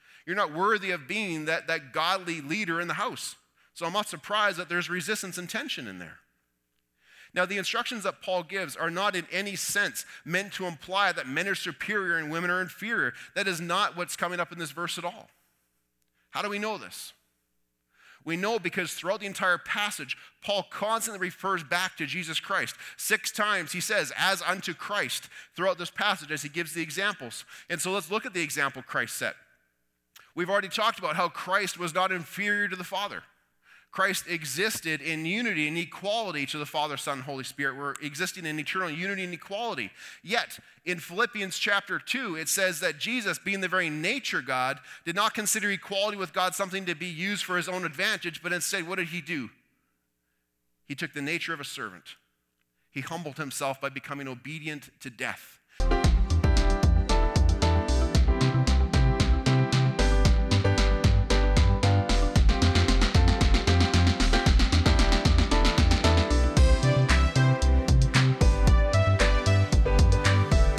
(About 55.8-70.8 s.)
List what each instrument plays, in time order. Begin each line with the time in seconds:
Already playing: sub bass D#1, ambient pad F3 G3 C4 G4
55.91 grand piano C4 F4 G4, synth arpeggio sound F4
56.04 sub bass E1, ambient pad E3 B3 D4, synth arpeggio sound E3, kick, snare, closed hi-hat
56.17 synth arpeggio sound G3
56.30 sub bass E2, synth arpeggio sound D4, closed hi-hat
56.43 sub bass E2, grand piano D4 E4 G4, synth arpeggio sound E4, kick
56.57 sub bass E1, synth arpeggio sound D4, snare, closed hi-hat
56.70 synth arpeggio sound G3, closed hi-hat
56.83 sub bass E2, synth arpeggio sound E3, kick, closed hi-hat
56.96 synth arpeggio sound G3
57.09 sub bass E1, grand piano D4 E4 A4, synth arpeggio sound D4, snare, closed hi-hat
57.23 synth arpeggio sound E4
57.36 sub bass E2, kick, closed hi-hat
57.49 synth arpeggio sound G3, closed hi-hat
57.62 sub bass E2, synth arpeggio sound E3, grand piano D4 E4 A4, snare, closed hi-hat
57.75 synth arpeggio sound G3
57.88 sub bass B1, synth arpeggio sound D4, open hi-hat
58.02 synth arpeggio sound E4
58.15 sub bass C2, synth arpeggio sound E3, ambient pad G3 C4, kick, snare, closed hi-hat
58.28 synth arpeggio sound G3, grand piano C4 E4 G4
58.41 sub bass C3, synth arpeggio sound C4, snare, closed hi-hat
58.54 sub bass C3, synth arpeggio sound E4
58.67 sub bass C2, synth arpeggio sound C4, snare, closed hi-hat
58.80 synth arpeggio sound G3
58.93 sub bass C3, synth arpeggio sound E3, grand piano C4 E4 G4, kick, snare, closed hi-hat
59.07 synth arpeggio sound G3
59.20 sub bass C2, synth arpeggio sound C4, kick, snare, closed hi-hat
59.33 synth arpeggio sound E4
59.46 sub bass C3, grand piano C4 E4 G4, snare, closed hi-hat
59.59 synth arpeggio sound G3
59.72 sub bass C3, synth arpeggio sound E3, snare, closed hi-hat
59.86 synth arpeggio sound G3
59.98 sub bass G1, ambient pad D3 B3, grand piano B3 D4 G4, synth arpeggio sound B3, snare, open hi-hat
60.12 synth arpeggio sound D4
60.25 synth arpeggio sound D3, kick, snare, closed hi-hat
60.38 synth arpeggio sound G3
60.51 sub bass G2, synth arpeggio sound B3, snare, closed hi-hat
60.64 sub bass G2, grand piano B3 D4 G4, synth arpeggio sound D4
60.78 sub bass G1, synth arpeggio sound B3, snare, closed hi-hat
60.91 synth arpeggio sound G3
61.04 sub bass G2, synth arpeggio sound D3, kick, snare, closed hi-hat
61.17 synth arpeggio sound G3
61.30 sub bass G1, grand piano B3 D4 G4, synth arpeggio sound B3, snare, closed hi-hat
61.43 synth arpeggio sound D4
61.57 sub bass G2, grand piano B5, kick, snare, closed hi-hat
61.70 synth arpeggio sound G3
61.83 sub bass G2, synth arpeggio sound D3, grand piano B3 D4 F4 G5, snare, closed hi-hat
61.96 synth arpeggio sound G3
62.09 sub bass E1, synth arpeggio sound B3, snare, open hi-hat
62.22 synth arpeggio sound D4
62.36 sub bass F1, synth arpeggio sound F3, ambient pad F3 G3 C4 G4, kick, snare, closed hi-hat
62.49 synth arpeggio sound G3, grand piano C4 F4 G4, snare
62.62 sub bass F2, synth arpeggio sound C4, snare, closed hi-hat
62.75 sub bass F2, synth arpeggio sound F4, snare
62.88 sub bass F1, synth arpeggio sound C4, snare, closed hi-hat
63.01 synth arpeggio sound G3, snare
63.14 sub bass F2, synth arpeggio sound F3, grand piano C4 F4 A4, kick, snare, closed hi-hat
63.28 synth arpeggio sound G3, snare
63.41 sub bass F1, synth arpeggio sound C4, kick, snare, closed hi-hat
63.54 synth arpeggio sound F4, snare
63.67 sub bass F2, grand piano C4 F4 G4, snare, closed hi-hat
63.80 synth arpeggio sound G3, snare
63.94 sub bass F2, synth arpeggio sound F3, snare, closed hi-hat
64.07 synth arpeggio sound G3, snare
64.20 sub bass D#1, synth arpeggio sound C4, snare, open hi-hat
64.33 grand piano C4 F4 G4, synth arpeggio sound F4, snare
64.46 sub bass E1, ambient pad E3 B3 D4 G4, synth arpeggio sound E3, kick, snare, closed hi-hat
64.59 synth arpeggio sound G3, snare
64.72 sub bass E2, synth arpeggio sound D4, snare, closed hi-hat
64.85 sub bass E2, grand piano D4 E4 G4, synth arpeggio sound E4, kick, snare
64.99 sub bass E1, synth arpeggio sound D4, snare, closed hi-hat
65.12 synth arpeggio sound G3, snare, closed hi-hat
65.25 sub bass E2, synth arpeggio sound E3, grand piano D6, kick, snare, closed hi-hat
65.38 synth arpeggio sound G3, snare
65.51 sub bass E1, grand piano D4 E4 A4 B5, synth arpeggio sound D4, snare, closed hi-hat
65.65 synth arpeggio sound E4, snare
65.78 sub bass E2, grand piano G5, kick, snare, closed hi-hat
65.91 synth arpeggio sound G3, snare, closed hi-hat
66.04 sub bass E2, synth arpeggio sound E3, grand piano D4 E4 A4 E5, snare, closed hi-hat
66.17 synth arpeggio sound G3, snare
66.30 sub bass B1, synth arpeggio sound D4, grand piano E5, open hi-hat
66.44 synth arpeggio sound E4
66.56 sub bass C2, ambient pad E3 G3 C4 G4, grand piano C4 E4 G4 C5, supersaw synth C5, kick, closed hi-hat, crash
66.83 sub bass C3, supersaw synth D5, closed hi-hat
66.96 sub bass C3
67.09 sub bass C2, supersaw synth E5, snare, clap, closed hi-hat
67.35 sub bass C3, grand piano C4 E4 G4 C5, supersaw synth C5, closed hi-hat
67.62 sub bass C2, closed hi-hat
67.88 sub bass C3, kick, closed hi-hat
68.02 closed hi-hat
68.15 sub bass C3, snare, clap, closed hi-hat
68.41 sub bass G1, ambient pad D3 G3 B3 G4, grand piano B3 D4 G4 B4, kick, open hi-hat
68.67 supersaw synth D5, kick, closed hi-hat
68.93 sub bass G2, supersaw synth E5, closed hi-hat
69.07 sub bass G2
69.20 sub bass G1, grand piano B3 D4 G4 B4, supersaw synth D5, snare, clap, closed hi-hat
69.46 sub bass G2, supersaw synth E5, closed hi-hat
69.72 sub bass G1, kick, closed hi-hat
69.85 grand piano B3 D4 G4 B4
69.99 sub bass G2, kick, closed hi-hat
70.12 grand piano B3 D4 G4 B4, closed hi-hat
70.25 sub bass G2, supersaw synth D5, snare, clap, closed hi-hat
70.51 sub bass E1, grand piano B3 D4 G4 A4, supersaw synth E5, kick, open hi-hat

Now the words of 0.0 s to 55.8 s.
You're not worthy of being that, that godly leader in the house. So I'm not surprised that there's resistance and tension in there. Now, the instructions that Paul gives are not in any sense meant to imply that men are superior and women are inferior. That is not what's coming up in this verse at all. How do we know this? We know because throughout the entire passage, Paul constantly refers back to Jesus Christ. Six times he says, as unto Christ, throughout this passage as he gives the examples. And so let's look at the example Christ set. We've already talked about how Christ was not inferior to the Father. Christ existed in unity and equality to the Father, Son, Holy Spirit. We're existing in eternal unity and equality. Yet, in Philippians chapter 2, it says that Jesus, being the very nature God, did not consider equality with God something to be used for his own advantage, but instead, what did he do? He took the nature of a servant. He humbled himself by becoming obedient to death,